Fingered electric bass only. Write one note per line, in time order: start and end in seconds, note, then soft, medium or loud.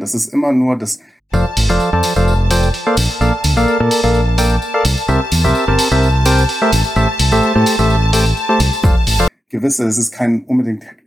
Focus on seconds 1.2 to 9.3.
1.33 1.42 F1 medium
1.57 1.70 A1 medium
1.70 1.77 F1 medium
1.93 2.01 F2 medium
2.16 2.69 F1 medium
2.97 3.06 A#1 medium
3.21 3.30 A#1 medium
3.44 3.57 D2 medium
3.57 3.65 A#1 medium
3.80 3.88 A#2 medium
4.04 4.57 A#1 medium
4.85 4.94 C2 medium
5.09 5.18 C2 medium
5.32 5.46 E2 medium
5.45 5.52 C2 medium
5.68 5.76 G1 medium
5.91 6.44 C2 medium
6.73 6.82 A1 medium
6.96 7.05 A1 medium
7.20 7.32 C2 medium
7.32 7.40 A1 medium
7.56 7.63 A2 medium
7.79 8.32 A1 medium
8.60 8.69 C2 medium
8.84 8.93 F1 medium
9.07 9.20 A1 medium
9.20 9.27 F1 medium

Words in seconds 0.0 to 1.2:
Das ist immer nur das